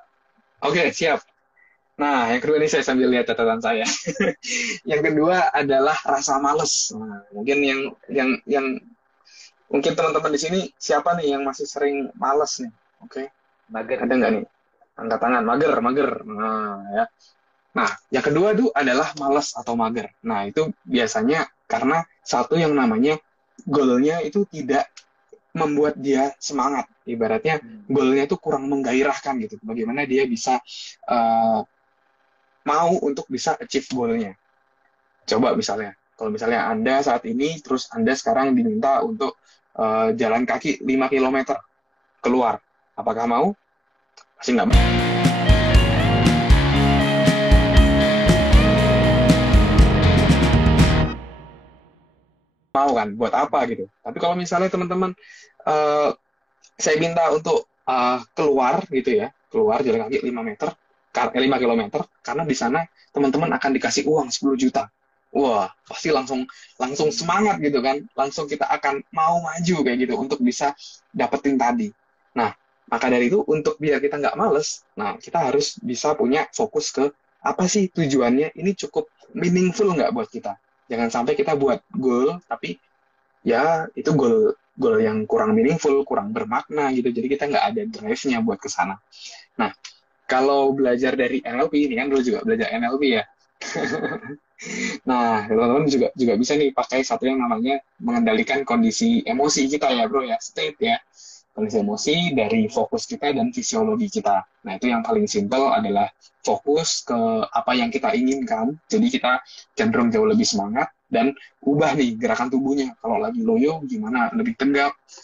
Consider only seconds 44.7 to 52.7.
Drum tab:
CC |----------------|----------------|----------------|x---------------|
HH |o-o-o-o-o-o-o-o-|o-o-o-o-o-o-o-o-|o-o-o-o---------|----------------|
SD |----o--o----o---|----o-------o---|----o---o--ooo--|o---------------|
T1 |----------------|----------------|---------o------|----------------|
T2 |----------------|----------------|----------o-----|----------------|
FT |----------------|----------------|--------------oo|o---------------|
BD |o-----o-o-----o-|------o-o-----o-|------o-o-------|----------------|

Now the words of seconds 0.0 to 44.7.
Oke, okay, siap. Nah, yang kedua ini saya sambil lihat catatan saya. yang kedua adalah rasa males. Nah, mungkin yang yang yang mungkin teman-teman di sini siapa nih yang masih sering males nih? Oke. Okay. Mager. Ada nggak nih? Angkat tangan. Mager, mager. Nah, ya. Nah, yang kedua tuh adalah males atau mager. Nah, itu biasanya karena satu yang namanya goalnya itu tidak membuat dia semangat. Ibaratnya hmm. goalnya itu kurang menggairahkan gitu. Bagaimana dia bisa uh, mau untuk bisa achieve goalnya. Coba misalnya, kalau misalnya Anda saat ini, terus Anda sekarang diminta untuk uh, jalan kaki 5 km keluar. Apakah mau? Pasti nggak